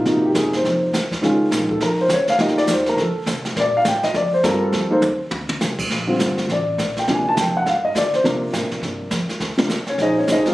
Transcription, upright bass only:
X:1
M:4/4
L:1/8
Q:"Swing" 1/4=205
K:Bb
V:1 name="Upright bass" clef=bass
_A,,2 _G,,2 F,,2 E,,2 | _D,,2 B,,,2 F,,2 D,,2 | C,, z E,,2 F,, z C,2 | B,,2 A,, z F,,2 G,,2 |
F,,2 E,,2 D,,2 C,,2 | B,,,2 G,,,2 A,,,2 B,,,2 | D,,2 ^E,,2 G,,2 D,2 | C,2 A,, z G,,2 F,, z |
E,,2 C,,2 B,,,2 C,,2 |]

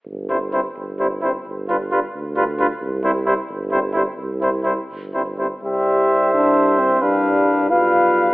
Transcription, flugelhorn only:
X:1
M:6/8
L:1/8
Q:3/8=87
K:C
V:1 name="Flugelhorn"
z E E z E E | z F F z F F | z E E z E E | z E E z E E |
c6 | B3 B3 |]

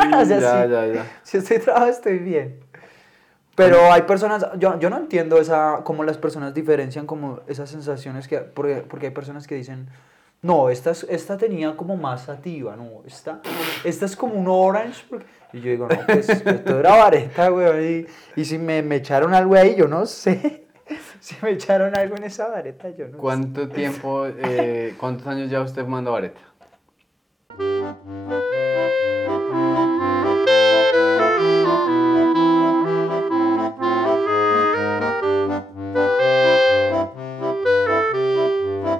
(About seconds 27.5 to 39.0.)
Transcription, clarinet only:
X:1
M:2/4
L:1/8
Q:1/4=125
K:C
V:1 name="Clarinet"
G z2 B | c3 G | E E F G | c2 B A |
G F E2 | E2 G G | E E F G | _A2 _B B |
G z2 B | c3 z | z G B A | G3 z |]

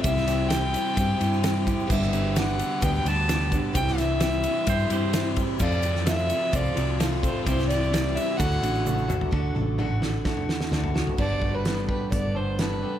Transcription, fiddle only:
X:1
M:4/4
L:1/16
Q:1/4=129
K:G
V:1 name="Fiddle"
e4 g8- g2 z2 | e4 f4 g g a4 z2 | g2 e12 z2 | d4 e4 d4 z2 c2 |
c2 d4 e2 f6 z2 | z16 | d3 B3 B2 d2 c2 B4 |]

